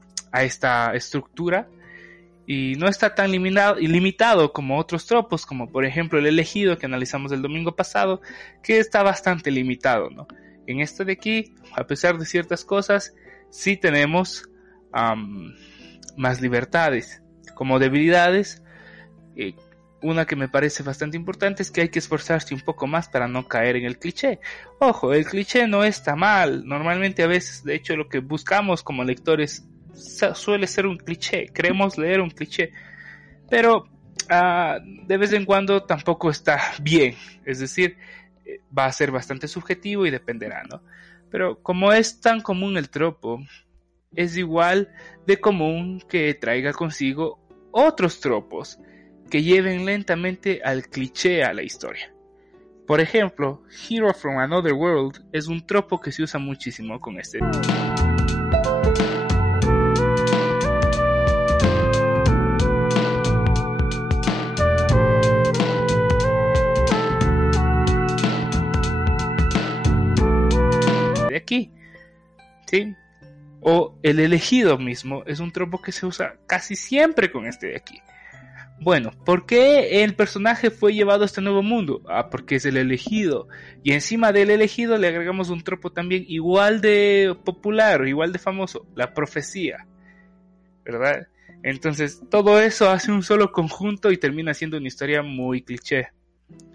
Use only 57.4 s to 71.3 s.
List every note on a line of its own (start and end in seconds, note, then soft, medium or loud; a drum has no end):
57.40 59.25 B2 medium
57.40 59.26 E3 medium
57.40 59.26 A3 medium
57.40 59.27 D4 medium
57.40 57.63 F#4 medium
57.40 59.31 F#4 medium
57.40 59.59 A4 medium
57.40 59.60 F#5 medium
57.40 59.59 B5 medium
57.40 59.60 E6 medium
57.53 muted upright bass stroke soft
57.53 closed hi-hat soft
57.63 closed hi-hat medium
57.69 snare loud
57.88 muted upright bass stroke soft
57.97 58.57 E2 medium
57.97 closed hi-hat medium
58.18 kick medium
58.18 closed hi-hat soft
58.28 closed hi-hat medium
58.52 58.64 E5 medium
58.52 kick medium
58.64 58.85 C5 medium
58.64 muted upright bass stroke soft
58.64 closed hi-hat soft
58.83 58.95 D2 medium
58.83 59.59 A4 medium
58.83 kick medium
58.83 closed hi-hat soft
58.96 closed hi-hat medium
59.00 snare loud
59.30 59.59 F#1 loud
59.30 kick loud
59.30 closed hi-hat medium
59.60 60.10 B1 loud
59.60 61.55 B2 medium
59.60 61.56 E3 medium
59.60 61.57 A3 medium
59.60 61.59 B4 medium
59.60 61.59 A5 medium
59.60 61.59 D6 medium
59.60 kick loud
59.60 closed hi-hat medium
59.66 61.58 D4 medium
59.66 61.59 F#4 medium
59.66 60.00 A4 loud
59.96 60.66 B4 loud
59.96 closed hi-hat medium
60.17 muted upright bass stroke soft
60.17 closed hi-hat soft
60.27 closed hi-hat medium
60.33 snare loud
60.51 muted upright bass stroke soft
60.61 61.20 B1 medium
60.61 closed hi-hat medium
60.65 60.96 D5 loud
60.82 kick medium
60.82 closed hi-hat soft
60.93 closed hi-hat medium
60.97 61.64 D5 loud
61.27 muted upright bass stroke soft
61.27 kick medium
61.27 closed hi-hat medium
61.48 61.60 D2 medium
61.48 closed hi-hat soft
61.60 61.80 F1 medium
61.60 61.69 G#2 medium
61.60 62.27 D3 medium
61.60 62.28 G3 medium
61.60 62.28 C4 medium
61.60 62.26 A4 medium
61.60 62.30 C5 loud
61.60 62.26 G5 medium
61.60 62.26 D#6 medium
61.60 closed hi-hat medium
61.64 62.30 A2 medium
61.64 62.29 F4 medium
61.64 snare loud
61.82 61.93 A1 medium
61.93 closed hi-hat medium
62.15 62.27 C2 medium
62.25 62.74 B1 loud
62.25 64.86 B2 medium
62.25 64.86 E3 medium
62.25 64.87 A3 medium
62.25 64.88 A4 medium
62.25 62.62 A4 medium
62.25 64.88 F#5 medium
62.25 64.88 D6 medium
62.25 kick loud
62.25 closed hi-hat medium
62.30 64.88 D4 medium
62.30 62.38 E4 medium
62.38 64.92 F#4 medium
62.60 63.59 B4 medium
62.60 kick loud
62.60 closed hi-hat medium
62.81 muted upright bass stroke soft
62.91 closed hi-hat medium
62.96 snare loud
63.15 muted upright bass stroke soft
63.24 63.55 A1 medium
63.24 closed hi-hat medium
63.47 kick medium
63.56 closed hi-hat medium
63.79 kick medium
63.91 closed hi-hat medium
64.11 kick medium
64.11 closed hi-hat soft
64.23 closed hi-hat medium
64.27 snare loud
64.57 64.87 E1 medium
64.57 64.94 D5 loud
64.57 closed hi-hat medium
64.78 closed hi-hat soft
64.89 65.38 A1 loud
64.89 67.16 B2 medium
64.89 67.17 E3 medium
64.89 67.18 A3 medium
64.89 67.19 G4 medium
64.89 70.14 A4 medium
64.89 67.19 B5 medium
64.89 kick loud
64.89 closed hi-hat medium
64.93 67.19 D4 medium
64.93 65.01 F#4 medium
64.93 65.52 C5 loud
65.02 67.23 G4 medium
65.23 closed hi-hat medium
65.45 muted upright bass stroke soft
65.45 closed hi-hat soft
65.53 65.60 A#4 medium
65.53 closed hi-hat medium
65.58 66.25 B4 loud
65.58 snare loud
65.78 muted upright bass stroke soft
65.89 66.47 A1 medium
65.89 closed hi-hat medium
66.10 kick medium
66.10 closed hi-hat soft
66.20 66.92 C5 loud
66.20 closed hi-hat medium
66.55 muted upright bass stroke soft
66.55 kick medium
66.55 closed hi-hat medium
66.76 66.87 C2 medium
66.76 closed hi-hat soft
66.87 67.58 A4 medium
66.87 muted upright bass stroke soft
66.87 closed hi-hat medium
66.91 snare loud
67.10 67.20 C2 medium
67.19 67.79 D2 loud
67.19 69.80 B2 medium
67.19 69.81 E3 medium
67.19 69.82 A3 medium
67.19 70.15 F#5 medium
67.19 70.15 B5 medium
67.19 70.15 E6 medium
67.19 kick loud
67.19 closed hi-hat medium
67.24 69.82 D4 medium
67.24 69.83 F#4 medium
67.53 68.21 F#4 medium
67.53 closed hi-hat medium
67.87 kick loud
67.87 closed hi-hat medium
68.09 muted upright bass stroke soft
68.09 closed hi-hat soft
68.18 closed hi-hat medium
68.24 snare loud
68.42 muted upright bass stroke soft
68.52 69.11 E2 loud
68.52 closed hi-hat medium
68.74 kick medium
68.74 closed hi-hat soft
68.83 closed hi-hat medium
69.07 kick medium
69.19 muted upright bass stroke soft
69.19 closed hi-hat medium
69.39 69.50 D2 medium
69.39 kick medium
69.39 closed hi-hat soft
69.51 closed hi-hat medium
69.55 snare loud
69.85 70.14 F#1 medium
69.85 70.14 B2 medium
69.85 70.16 E3 medium
69.85 70.18 A3 medium
69.85 70.19 D4 medium
69.85 70.19 F#4 medium
69.85 kick loud
69.85 closed hi-hat medium
70.15 70.65 B1 loud
70.15 71.29 B2 medium
70.15 71.29 E3 medium
70.15 71.29 A3 medium
70.15 70.54 A4 medium
70.15 71.29 B4 medium
70.15 71.29 A5 medium
70.15 71.29 D6 medium
70.15 kick loud
70.15 closed hi-hat medium
70.21 71.29 D4 medium
70.21 71.29 F#4 medium
70.51 71.15 B4 loud
70.51 closed hi-hat medium
70.72 muted upright bass stroke soft
70.72 closed hi-hat soft
70.82 closed hi-hat medium
70.87 snare loud
71.06 muted upright bass stroke soft
71.13 71.20 C#5 medium
71.13 closed hi-hat medium
71.17 71.29 B1 medium
71.17 71.29 D5 loud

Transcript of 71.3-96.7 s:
de aquí. ¿Sí? O el elegido mismo es un tropo que se usa casi siempre con este de aquí. Bueno, ¿por qué el personaje fue llevado a este nuevo mundo? Ah, porque es el elegido. Y encima del elegido le agregamos un tropo también igual de popular, igual de famoso, la profecía. ¿Verdad? Entonces, todo eso hace un solo conjunto y termina siendo una historia muy cliché.